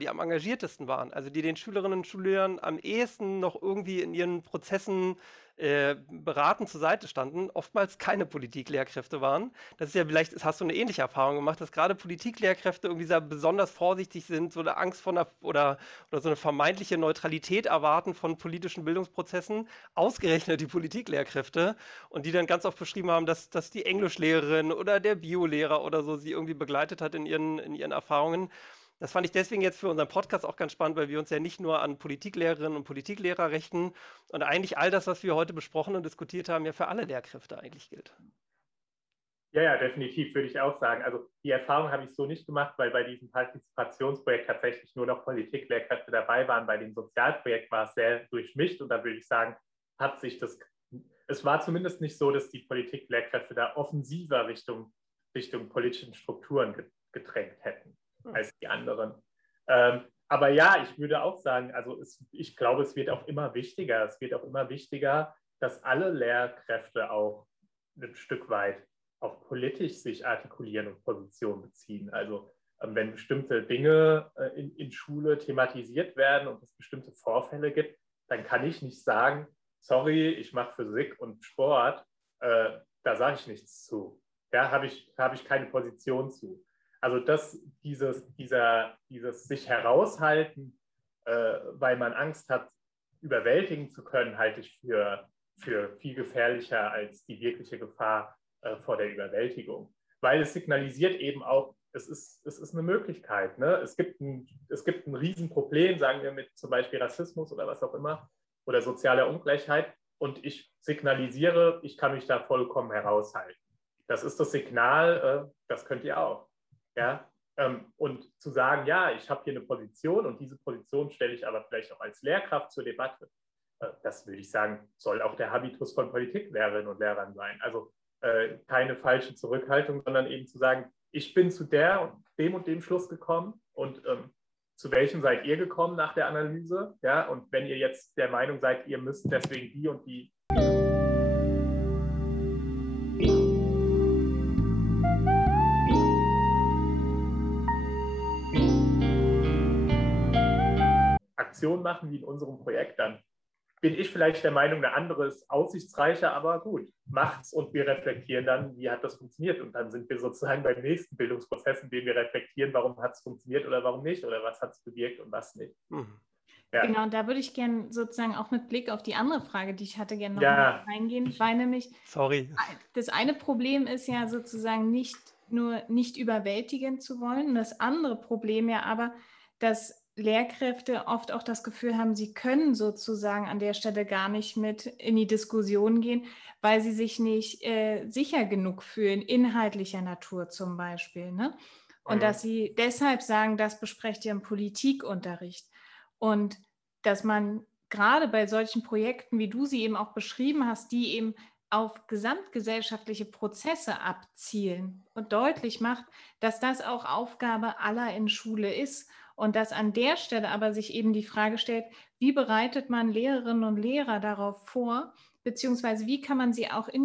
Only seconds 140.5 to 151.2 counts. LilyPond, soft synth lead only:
\new Staff \with { instrumentName = "Soft synth lead" } { \time 6/8 \key c \minor \tempo 4. = 45 d''4. r4. | r2 f''16 g''16 a''8 | bes''4. r4. | r2 f''16 g''16 g''8 | }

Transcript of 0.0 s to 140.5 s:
die am engagiertesten waren, also die den Schülerinnen und Schülern am ehesten noch irgendwie in ihren Prozessen äh, beratend zur Seite standen, oftmals keine Politiklehrkräfte waren. Das ist ja vielleicht, hast du eine ähnliche Erfahrung gemacht, dass gerade Politiklehrkräfte irgendwie sehr besonders vorsichtig sind, so eine Angst vor einer oder, oder so eine vermeintliche Neutralität erwarten von politischen Bildungsprozessen, ausgerechnet die Politiklehrkräfte und die dann ganz oft beschrieben haben, dass, dass die Englischlehrerin oder der Biolehrer oder so sie irgendwie begleitet hat in ihren, in ihren Erfahrungen. Das fand ich deswegen jetzt für unseren Podcast auch ganz spannend, weil wir uns ja nicht nur an Politiklehrerinnen und Politiklehrer richten und eigentlich all das, was wir heute besprochen und diskutiert haben, ja für alle Lehrkräfte eigentlich gilt. Ja, ja, definitiv, würde ich auch sagen. Also die Erfahrung habe ich so nicht gemacht, weil bei diesem Partizipationsprojekt tatsächlich nur noch Politiklehrkräfte dabei waren. Bei dem Sozialprojekt war es sehr durchmischt und da würde ich sagen, hat sich das, es war zumindest nicht so, dass die Politiklehrkräfte da offensiver Richtung, Richtung politischen Strukturen gedrängt hätten als die anderen. Ähm, aber ja, ich würde auch sagen, also es, ich glaube, es wird auch immer wichtiger. Es wird auch immer wichtiger, dass alle Lehrkräfte auch ein Stück weit auch politisch sich artikulieren und Position beziehen. Also ähm, wenn bestimmte Dinge äh, in, in Schule thematisiert werden und es bestimmte Vorfälle gibt, dann kann ich nicht sagen, sorry, ich mache Physik und Sport, äh, da sage ich nichts zu. Ja, habe ich, hab ich keine Position zu. Also das, dieses, dieser, dieses sich heraushalten, äh, weil man Angst hat, überwältigen zu können, halte ich für, für viel gefährlicher als die wirkliche Gefahr äh, vor der Überwältigung. Weil es signalisiert eben auch, es ist, es ist eine Möglichkeit. Ne? Es, gibt ein, es gibt ein Riesenproblem, sagen wir mit zum Beispiel Rassismus oder was auch immer, oder sozialer Ungleichheit. Und ich signalisiere, ich kann mich da vollkommen heraushalten. Das ist das Signal, äh, das könnt ihr auch. Ja? Ähm, und zu sagen, ja, ich habe hier eine Position und diese Position stelle ich aber vielleicht auch als Lehrkraft zur Debatte. Äh, das würde ich sagen, soll auch der Habitus von Politiklehrerinnen und Lehrern sein. Also äh, keine falsche Zurückhaltung, sondern eben zu sagen, ich bin zu der und dem und dem Schluss gekommen und ähm, zu welchem seid ihr gekommen nach der Analyse? Ja, und wenn ihr jetzt der Meinung seid, ihr müsst deswegen die und die